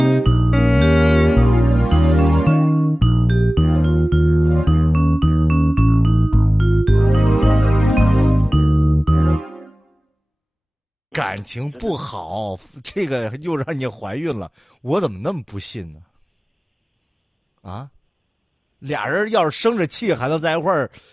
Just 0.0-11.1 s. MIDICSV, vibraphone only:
0, 0, Header, 1, 2, 480
1, 0, Start_track
1, 0, Tempo, 550459
1, 710, Time_signature, 5, 2, 24, 8
1, 9693, End_track
2, 0, Start_track
2, 0, Title_t, "Vibraphone"
2, 0, Program_c, 0, 11
2, 0, Note_on_c, 0, 67, 78
2, 152, Note_off_c, 0, 67, 0
2, 224, Note_on_c, 0, 63, 78
2, 562, Note_off_c, 0, 63, 0
2, 711, Note_on_c, 0, 67, 80
2, 879, Note_off_c, 0, 67, 0
2, 951, Note_on_c, 0, 67, 69
2, 1119, Note_off_c, 0, 67, 0
2, 1192, Note_on_c, 0, 63, 65
2, 1528, Note_off_c, 0, 63, 0
2, 1670, Note_on_c, 0, 63, 74
2, 1839, Note_off_c, 0, 63, 0
2, 1910, Note_on_c, 0, 61, 66
2, 2079, Note_off_c, 0, 61, 0
2, 2153, Note_on_c, 0, 61, 75
2, 2489, Note_off_c, 0, 61, 0
2, 2634, Note_on_c, 0, 63, 79
2, 2803, Note_off_c, 0, 63, 0
2, 2874, Note_on_c, 0, 67, 71
2, 3043, Note_off_c, 0, 67, 0
2, 3116, Note_on_c, 0, 63, 78
2, 3284, Note_off_c, 0, 63, 0
2, 3352, Note_on_c, 0, 65, 65
2, 3522, Note_off_c, 0, 65, 0
2, 3592, Note_on_c, 0, 65, 71
2, 3930, Note_off_c, 0, 65, 0
2, 4073, Note_on_c, 0, 63, 70
2, 4243, Note_off_c, 0, 63, 0
2, 4316, Note_on_c, 0, 61, 70
2, 4485, Note_off_c, 0, 61, 0
2, 4553, Note_on_c, 0, 63, 76
2, 4723, Note_off_c, 0, 63, 0
2, 4797, Note_on_c, 0, 61, 73
2, 4965, Note_off_c, 0, 61, 0
2, 5033, Note_on_c, 0, 61, 78
2, 5203, Note_off_c, 0, 61, 0
2, 5275, Note_on_c, 0, 63, 74
2, 5611, Note_off_c, 0, 63, 0
2, 5756, Note_on_c, 0, 65, 69
2, 5924, Note_off_c, 0, 65, 0
2, 5994, Note_on_c, 0, 67, 73
2, 6163, Note_off_c, 0, 67, 0
2, 6232, Note_on_c, 0, 63, 78
2, 6402, Note_off_c, 0, 63, 0
2, 6475, Note_on_c, 0, 63, 77
2, 6811, Note_off_c, 0, 63, 0
2, 6951, Note_on_c, 0, 60, 84
2, 7288, Note_off_c, 0, 60, 0
2, 7429, Note_on_c, 0, 63, 85
2, 7766, Note_off_c, 0, 63, 0
2, 7911, Note_on_c, 0, 63, 76
2, 8135, Note_off_c, 0, 63, 0
2, 9693, End_track
0, 0, End_of_file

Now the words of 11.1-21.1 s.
感情不好，这个又让你怀孕了，我怎么那么不信呢？啊，俩人要是生着气还能在一块儿